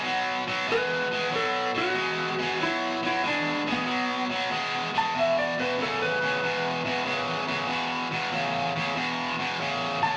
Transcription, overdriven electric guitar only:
X:1
M:4/4
L:1/8
Q:"Swing" 1/4=94
K:Bm
V:1 name="Overdriven electric guitar" clef=bass
[B,,F,] [B,,F,] [B,,^G,] [B,,G,] [B,,F,] [B,,F,] [B,,G,] [B,,G,] | [B,,F,] [B,,F,] [B,,^G,] [B,,G,] [B,,F,] [B,,F,] [B,,G,] [B,,G,] | [E,,B,,] [E,,B,,] [E,,C,] [E,,C,] [E,,B,,] [E,,B,,] [E,,C,] [E,,C,] | [E,,B,,] [E,,B,,] [E,,C,] [E,,C,] [E,,B,,] [E,,B,,] [E,,C,] [E,,C,] |]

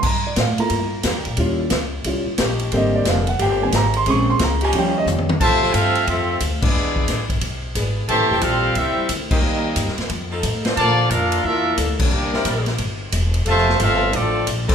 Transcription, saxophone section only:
X:1
M:4/4
L:1/8
Q:"Swing" 1/4=179
K:F
V:1 name="Saxophone section"
z6 [F,B,DG]2 | z6 [F,_D_EG]2 | [D,B,CG]3 z [D,B,CG]3 z | [F,B,_A]3 [F,_D_EG]3 z2 |
z [F,CFA]3 z4 | z6 [E,=B,D^G]2 | z [E,A,CG] z4 z [_E,B,CG] | z4 z [F,C_EA]2 [F,B,Dc]- |
[F,B,Dc]2 z4 [F,B,DA]2 | z [G,CEB]3 z4 | [F,CFA]3 z4 [G,C_EA] |]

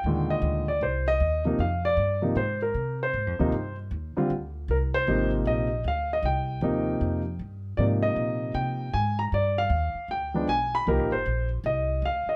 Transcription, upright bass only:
X:1
M:4/4
L:1/8
Q:"Swing" 1/4=155
K:Cm
V:1 name="Upright bass" clef=bass
E,,2 D,,2 C,,2 E,,2 | F,,2 G,,2 A,,2 C,2 | (3A,, F,, E,, G,,2 E,, z D,,2 | C,,2 A,,,2 B,,,2 D,,2 |
C,,2 E,,2 F,,2 G,,2 | A,,2 B,,2 C,2 A,,2 | G,,2 E,, z D,,2 =B,,,2 | (3C,, B,,, G,,, B,,,2 C,,2 D,, z |]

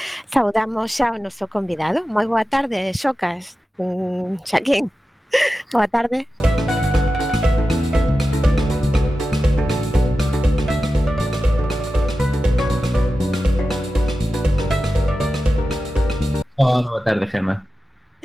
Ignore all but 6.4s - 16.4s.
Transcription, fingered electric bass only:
X:1
M:4/4
L:1/16
Q:"Swing 16ths" 1/4=120
K:D
V:1 name="Fingered electric bass" clef=bass
A,,,3 G,,,2 z2 A,,,3 E,,3 C,,3 | D,,3 C,,2 z2 D,,3 A,,,2 B,,,2 C,,2 | D,,2 D,, D,,3 A,,,8 C,,2 | B,,,2 B,,, B,,,3 F,,8 A,,,2 |
G,,,2 G,,, G,,,3 D,,8 D,,2 |]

